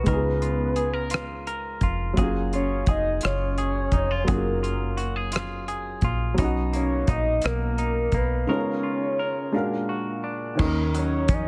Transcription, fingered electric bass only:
0.07 1.78 C#2 loud
1.82 2.13 F1 medium
2.18 2.84 F#1 medium
2.88 3.19 F1 medium
3.24 3.89 F#1 medium
3.93 4.24 F1 medium
4.29 6.00 F#1 medium
6.03 6.34 A#1 medium
6.39 7.05 B1 medium
7.09 7.40 A#1 medium
7.45 8.10 B1 medium
8.13 8.45 B1 medium
10.60 11.29 D#2 loud
11.29 11.48 F2 loud

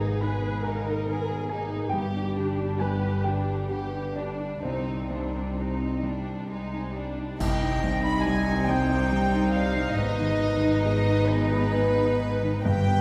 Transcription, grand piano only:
0.00 1.88 G#2 medium
0.00 0.13 D#3 soft
0.00 0.42 B3 soft
0.00 0.17 G#5 medium
0.21 0.56 D#4 soft
0.21 0.61 B5 medium
0.42 0.77 B3 soft
0.64 0.99 D#3 soft
0.64 1.45 A#5 medium
0.87 1.21 D#4 soft
1.09 1.42 D#3 soft
1.30 1.63 B3 soft
1.49 1.84 A#4 soft
1.49 1.89 G#5 medium
1.72 1.93 B3 soft
1.89 4.61 G2 soft
1.89 2.74 G5 medium
2.15 2.49 D4 soft
2.38 2.72 D3 soft
2.59 2.94 D4 soft
2.79 3.16 G3 soft
2.79 3.21 G#5 medium
3.03 3.39 D4 soft
3.24 3.62 D3 soft
3.24 4.13 G5 medium
3.48 3.85 G4 soft
3.71 4.08 D3 soft
3.93 4.31 D4 soft
4.16 4.55 B4 soft
4.16 4.60 D5 medium
4.40 4.64 D4 soft
4.63 7.37 C2 soft
4.63 5.99 C5 medium
4.88 5.25 D#4 soft
5.10 5.48 G2 soft
5.34 5.71 D#4 soft
5.57 5.94 G4 soft
5.80 6.17 D#4 soft
6.03 6.40 G2 soft
6.26 6.63 G4 soft
6.72 7.09 D#4 soft
6.94 7.31 D5 soft
7.18 7.40 D#4 soft
7.40 9.94 C2 medium
7.61 7.96 D#4 soft
7.84 8.18 G2 soft
8.04 8.39 D#4 soft
8.26 8.60 G3 soft
8.47 8.81 D#4 soft
8.69 9.03 G2 soft
8.90 9.25 G4 soft
9.12 9.46 G2 soft
9.34 9.68 D#4 soft
9.56 9.90 D5 medium
9.77 9.98 D#4 medium
9.98 12.61 G#2 medium
10.19 10.54 D#4 soft
10.41 10.76 D#3 soft
10.63 10.98 D#4 soft
10.86 11.20 G#4 soft
11.07 11.41 D#4 soft
11.28 11.64 D#3 soft
11.51 11.87 G#4 medium
11.73 12.10 D#3 medium
11.96 12.33 D#4 soft
12.20 12.56 B4 medium
12.43 12.65 D#4 medium
12.66 13.00 G2 medium
12.88 13.00 B3 medium

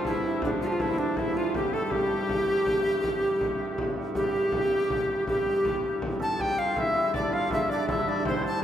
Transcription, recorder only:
0.07 0.41 E4 loud
0.44 0.50 D4 medium
0.62 0.68 F4 medium
0.67 0.74 G4 medium
0.72 0.83 F4 medium
0.82 1.00 E4 loud
0.98 1.20 D4 medium
1.19 1.38 E4 medium
1.37 1.55 F4 medium
1.56 1.73 G4 medium
1.75 1.85 A4 medium
1.86 1.93 A4 medium
1.91 3.91 G4 loud
4.16 5.24 G4 loud
5.28 5.99 G4 loud
6.22 6.43 A5 medium
6.41 6.60 G5 loud
6.58 6.80 F5 loud
6.78 7.15 E5 loud
7.15 7.35 D5 loud
7.33 7.52 F5 medium
7.53 7.69 E5 loud
7.71 7.88 D5 loud
7.90 8.10 E5 loud
8.09 8.26 D5 medium
8.28 8.44 C5 medium
8.47 8.63 A5 loud

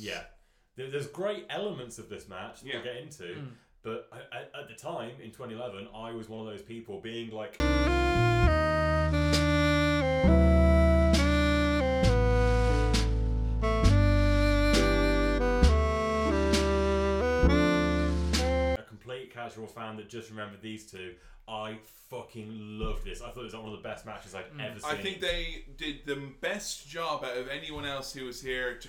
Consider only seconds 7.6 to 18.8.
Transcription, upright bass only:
7.60 8.10 C2 medium
8.15 8.41 A#1 medium
8.43 10.20 D#2 medium
10.23 12.00 D2 medium
12.03 13.79 A1 medium
13.83 15.58 G1 medium
15.62 17.38 D2 medium
17.42 18.76 D2 medium

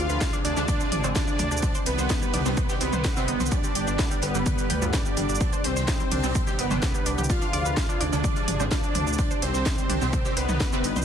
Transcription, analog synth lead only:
0.00 0.36 F4 loud
0.45 1.06 D4 loud
1.16 1.77 D4 loud
1.87 2.72 B3 loud
2.81 3.53 B3 loud
3.52 4.24 D4 loud
4.23 4.95 B3 loud
4.94 5.66 D4 loud
5.64 6.50 C4 loud
6.59 7.21 B3 loud
7.30 8.02 F4 loud
8.01 8.62 D4 loud
8.72 9.44 D4 loud
9.42 10.38 C4 loud
10.37 10.99 B3 loud

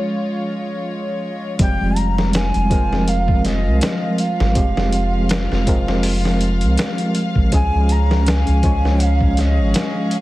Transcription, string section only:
0.00 1.55 G#3 medium
0.00 1.55 F4 medium
0.00 1.55 C#5 medium
1.60 7.49 F3 medium
1.60 4.53 F4 medium
1.60 10.22 F5 medium
4.56 7.49 F4 medium
7.52 10.22 C#4 medium
7.52 10.22 G#4 medium

